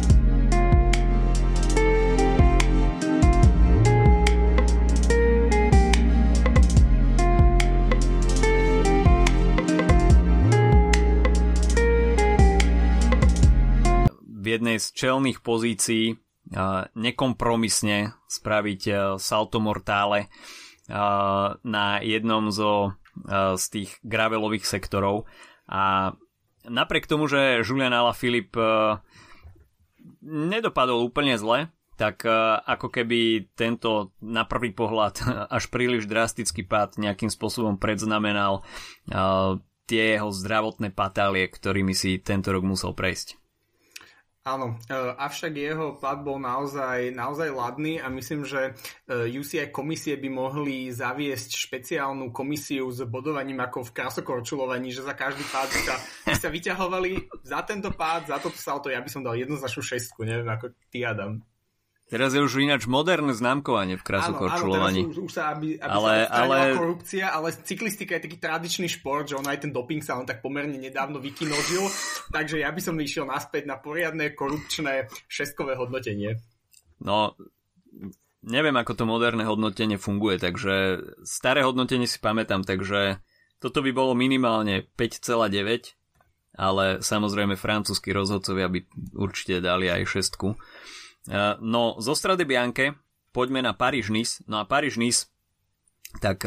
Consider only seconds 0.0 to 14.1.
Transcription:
0.03 closed hi-hat medium
0.10 0.70 F1 loud
0.10 3.40 F3 medium
0.10 3.40 C4 medium
0.10 3.40 D#4 medium
0.10 3.40 G4 medium
0.10 3.40 A4 medium
0.10 kick loud
0.10 closed hi-hat medium
0.52 1.73 F4 medium
0.52 closed hi-hat medium
0.72 2.35 F1 loud
0.72 kick loud
0.93 finger snap loud
0.93 closed hi-hat medium
1.35 closed hi-hat medium
1.56 closed hi-hat soft
1.63 closed hi-hat medium
1.70 closed hi-hat medium
1.77 2.16 A4 loud
1.77 closed hi-hat medium
2.18 2.38 G4 medium
2.18 closed hi-hat medium
2.39 2.89 F1 loud
2.39 2.59 F4 medium
2.39 kick loud
2.60 finger snap loud
2.60 closed hi-hat medium
3.02 3.22 D#4 medium
3.02 closed hi-hat medium
3.22 3.42 F1 loud
3.22 3.42 F4 medium
3.22 kick medium
3.22 closed hi-hat medium
3.33 closed hi-hat soft
3.43 3.76 A#1 loud
3.43 6.73 G#3 medium
3.43 6.73 A#3 medium
3.43 6.73 C#4 medium
3.43 kick loud
3.43 closed hi-hat medium
3.43 impact medium
3.74 4.04 A#2 loud
3.85 5.06 G#4 medium
3.85 closed hi-hat medium
4.06 5.68 A#1 loud
4.06 kick loud
4.27 finger snap loud
4.27 closed hi-hat medium
4.58 cross-stick loud
4.68 closed hi-hat medium
4.89 closed hi-hat soft
4.96 closed hi-hat medium
5.03 closed hi-hat medium
5.10 5.49 A#4 loud
5.10 closed hi-hat medium
5.51 5.71 G#4 medium
5.51 closed hi-hat medium
5.72 6.52 A#1 loud
5.72 5.92 G4 medium
5.72 kick loud
5.72 open hi-hat medium
5.93 finger snap loud
5.93 closed hi-hat medium
6.35 closed hi-hat medium
6.46 cross-stick medium
6.56 6.76 A#1 loud
6.56 kick loud
6.56 cross-stick loud
6.56 closed hi-hat soft
6.63 closed hi-hat medium
6.70 closed hi-hat medium
6.77 7.37 F1 loud
6.77 10.07 F3 medium
6.77 10.07 C4 medium
6.77 10.07 D#4 medium
6.77 10.07 G4 medium
6.77 10.07 A4 medium
6.77 kick loud
6.77 closed hi-hat medium
7.19 8.39 F4 medium
7.19 closed hi-hat medium
7.39 9.02 F1 loud
7.39 kick loud
7.60 finger snap loud
7.60 closed hi-hat medium
7.92 cross-stick loud
8.02 closed hi-hat medium
8.22 closed hi-hat soft
8.29 closed hi-hat medium
8.36 closed hi-hat medium
8.43 8.82 A4 loud
8.43 closed hi-hat medium
8.85 9.05 G4 medium
8.85 closed hi-hat medium
9.06 9.56 F1 loud
9.06 9.25 F4 medium
9.06 kick loud
9.27 finger snap loud
9.27 closed hi-hat medium
9.58 cross-stick loud
9.68 9.88 D#4 medium
9.68 closed hi-hat medium
9.79 cross-stick loud
9.89 10.09 F1 loud
9.89 10.09 F4 medium
9.89 kick loud
9.89 cross-stick loud
9.89 closed hi-hat medium
10.00 closed hi-hat soft
10.10 10.43 A#1 loud
10.10 13.40 G#3 medium
10.10 13.40 A#3 medium
10.10 13.40 C#4 medium
10.10 kick loud
10.10 closed hi-hat medium
10.41 10.71 A#2 loud
10.52 11.73 G#4 medium
10.52 closed hi-hat medium
10.72 12.35 A#1 loud
10.72 kick loud
10.93 finger snap loud
10.93 closed hi-hat medium
11.25 cross-stick loud
11.35 closed hi-hat medium
11.56 closed hi-hat soft
11.63 closed hi-hat medium
11.70 closed hi-hat medium
11.77 12.16 A#4 loud
11.77 closed hi-hat medium
12.18 12.38 G#4 medium
12.18 closed hi-hat medium
12.39 13.19 A#1 loud
12.39 12.59 G4 medium
12.39 kick loud
12.39 open hi-hat medium
12.60 finger snap loud
12.60 closed hi-hat medium
13.01 closed hi-hat medium
13.12 cross-stick medium
13.22 13.42 A#1 loud
13.22 kick loud
13.22 cross-stick loud
13.22 closed hi-hat soft
13.29 closed hi-hat medium
13.36 closed hi-hat medium
13.43 14.03 F1 loud
13.43 14.08 F3 medium
13.43 14.08 C4 medium
13.43 14.08 D#4 medium
13.43 14.08 G4 medium
13.43 14.08 A4 medium
13.43 kick loud
13.43 closed hi-hat medium
13.85 14.08 F4 medium
13.85 closed hi-hat medium

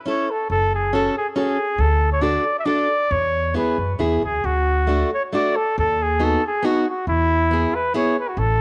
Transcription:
0.06 0.27 C#4 medium
0.06 0.28 E4 medium
0.06 0.28 A4 medium
0.06 0.32 C#5 medium
0.31 0.50 A4 medium
0.50 1.06 F#1 medium
0.50 0.72 A4 loud
0.75 0.96 G#4 medium
0.93 1.14 C#4 medium
0.93 1.14 F#4 medium
0.93 1.17 A4 medium
0.93 1.15 A4 medium
1.18 1.27 G#4 medium
1.36 1.57 C#4 medium
1.36 1.57 F#4 medium
1.36 1.82 G#4 medium
1.36 1.58 A4 medium
1.78 2.35 D2 medium
1.78 2.12 A4 loud
2.12 2.24 C#5 medium
2.21 2.43 D4 medium
2.21 2.44 F#4 medium
2.21 2.44 A4 medium
2.21 2.59 D5 medium
2.59 2.67 E5 medium
2.65 2.87 D4 medium
2.65 2.88 F#4 medium
2.65 2.88 A4 medium
2.65 3.13 D5 loud
3.11 3.55 E2 medium
3.11 3.55 C#5 loud
3.54 3.76 B3 medium
3.54 3.76 E4 soft
3.54 3.77 G#4 medium
3.54 3.94 B4 medium
3.78 3.97 F#2 medium
3.99 4.21 E2 medium
3.99 4.21 B3 medium
3.99 4.21 E4 medium
3.99 4.22 G#4 medium
4.22 4.42 D2 medium
4.22 4.47 G#4 medium
4.44 5.02 D2 medium
4.44 5.13 F#4 medium
4.87 5.09 A3 medium
4.87 5.10 D4 medium
4.87 5.10 F#4 medium
5.14 5.23 C#5 medium
5.33 5.54 A3 medium
5.33 5.55 D4 medium
5.33 5.55 F#4 medium
5.33 5.57 D5 medium
5.56 5.77 A4 medium
5.78 6.34 D#2 medium
5.78 6.04 A4 loud
6.02 6.25 G#4 medium
6.19 6.41 B3 medium
6.19 6.41 D#4 medium
6.19 6.42 F#4 medium
6.24 6.46 A4 medium
6.46 6.67 G#4 medium
6.63 6.84 B3 medium
6.63 6.85 D#4 medium
6.63 6.85 F#4 medium
6.63 6.88 F#4 medium
6.90 7.08 F#4 medium
7.07 7.64 E2 medium
7.07 7.77 E4 loud
7.51 7.72 B3 medium
7.51 7.73 E4 medium
7.51 7.73 G#4 medium
7.75 7.95 B4 medium
7.94 8.15 B3 medium
7.94 8.15 E4 medium
7.94 8.16 G#4 medium
7.94 8.17 C#5 medium
8.19 8.30 B4 medium
8.29 8.40 F#4 medium
8.37 8.61 A1 medium
8.37 8.61 A4 medium

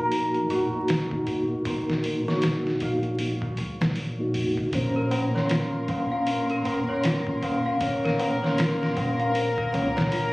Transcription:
0.00 0.50 A#1 medium
0.00 0.66 A#2 medium
0.00 0.67 A#3 medium
0.00 0.68 D#4 medium
0.00 0.69 F#4 medium
0.00 2.80 A#4 medium
0.00 1.66 C5 medium
0.12 open hi-hat medium
0.34 closed hi-hat soft
0.50 0.70 F1 medium
0.50 2.88 F#4 medium
0.50 open hi-hat medium
0.72 1.06 A#2 medium
0.72 1.06 A#3 medium
0.72 1.06 D#4 medium
0.72 1.07 F#4 medium
0.88 snare loud
0.88 open hi-hat medium
1.11 1.62 A#2 medium
1.11 1.62 A#3 medium
1.11 1.63 D#4 medium
1.11 1.63 F#4 loud
1.11 kick medium
1.27 kick medium
1.27 open hi-hat medium
1.65 2.21 A#2 medium
1.65 2.22 A#3 medium
1.65 2.22 D#4 medium
1.65 2.22 A#4 medium
1.65 2.34 C5 medium
1.65 kick loud
1.65 open hi-hat medium
1.90 snare soft
2.04 open hi-hat medium
2.25 3.15 A#2 medium
2.25 3.16 A#3 medium
2.25 3.16 D#4 medium
2.25 4.83 C#5 medium
2.25 snare soft
2.30 3.17 F#4 loud
2.42 snare loud
2.42 open hi-hat medium
2.67 snare soft
2.80 3.55 A#1 medium
2.80 5.04 F5 medium
2.80 kick medium
2.80 open hi-hat medium
3.03 closed hi-hat soft
3.19 3.33 A#2 medium
3.19 3.34 A#3 medium
3.19 3.34 D#4 medium
3.19 3.34 F#4 medium
3.19 open hi-hat medium
3.42 kick medium
3.57 3.78 C#2 medium
3.57 open hi-hat medium
3.81 4.34 A#1 medium
3.81 snare loud
3.96 open hi-hat medium
4.18 4.69 A#2 medium
4.18 4.69 A#3 medium
4.18 4.70 D#4 medium
4.18 4.70 F#4 medium
4.34 4.55 F1 medium
4.34 open hi-hat medium
4.57 kick medium
4.72 5.86 A#1 loud
4.72 5.29 A#2 medium
4.72 10.33 A#3 medium
4.72 5.29 A#3 medium
4.72 5.30 C#4 medium
4.72 10.33 A#4 medium
4.72 5.30 C5 medium
4.72 kick loud
4.72 open hi-hat medium
4.72 tabla na soft
4.96 5.32 A#4 medium
5.11 open hi-hat medium
5.11 tabla na medium
5.32 6.82 A#2 medium
5.32 6.83 A#3 medium
5.32 6.83 C#4 medium
5.32 5.49 C#5 medium
5.32 snare soft
5.32 tabla na soft
5.37 6.84 C6 medium
5.49 5.72 F4 medium
5.49 snare loud
5.49 open hi-hat medium
5.49 tabla na soft
5.88 6.66 A#1 medium
5.88 6.10 F5 medium
5.88 kick medium
5.88 open hi-hat medium
5.88 tabla na medium
6.11 6.21 F5 medium
6.11 tabla na soft
6.27 open hi-hat medium
6.27 tabla na soft
6.50 6.87 A#4 medium
6.50 closed hi-hat soft
6.65 6.86 F1 medium
6.65 open hi-hat medium
6.65 tabla na medium
6.88 7.21 A#2 medium
6.88 7.22 A#3 medium
6.88 7.22 C#4 medium
6.88 7.03 C#5 medium
6.88 7.22 C6 medium
6.88 tabla na soft
7.04 7.26 F4 medium
7.04 snare loud
7.04 open hi-hat medium
7.04 tabla na soft
7.26 7.77 A#2 medium
7.26 7.77 A#3 medium
7.26 7.78 C#4 medium
7.26 7.78 C6 loud
7.26 kick medium
7.43 7.63 F5 medium
7.43 kick medium
7.43 open hi-hat medium
7.43 tabla na medium
7.65 7.75 F5 loud
7.65 tabla na medium
7.80 8.36 A#2 medium
7.80 8.37 A#3 medium
7.80 8.37 C#4 medium
7.80 8.38 C#5 medium
7.80 kick loud
7.80 open hi-hat medium
7.80 tabla na soft
8.05 8.40 A#4 medium
8.05 snare soft
8.19 open hi-hat medium
8.19 tabla na medium
8.40 9.30 A#2 medium
8.40 9.31 A#3 medium
8.40 9.32 C#4 medium
8.40 8.57 C#5 medium
8.40 snare soft
8.40 tabla na medium
8.45 9.33 C6 medium
8.58 8.80 F4 medium
8.58 snare loud
8.58 open hi-hat medium
8.58 tabla na soft
8.83 snare medium
8.97 9.71 A#1 loud
8.97 9.17 F5 medium
8.97 kick medium
8.97 open hi-hat medium
8.97 tabla na medium
9.19 9.28 F5 loud
9.19 closed hi-hat soft
9.19 tabla na medium
9.34 9.48 A#2 medium
9.34 9.49 A#3 medium
9.34 9.49 C#4 medium
9.34 9.50 C5 medium
9.34 open hi-hat medium
9.34 tabla na soft
9.58 9.94 A#4 medium
9.58 kick medium
9.72 9.94 C#2 loud
9.72 9.87 A#2 medium
9.72 9.87 A#3 medium
9.72 9.88 C#4 medium
9.72 9.88 C#5 loud
9.72 open hi-hat medium
9.72 tabla na medium
9.96 10.33 A#1 medium
9.96 10.11 C#5 medium
9.96 snare loud
9.96 tabla na soft
10.12 10.33 F4 medium
10.12 open hi-hat medium
10.12 tabla na soft

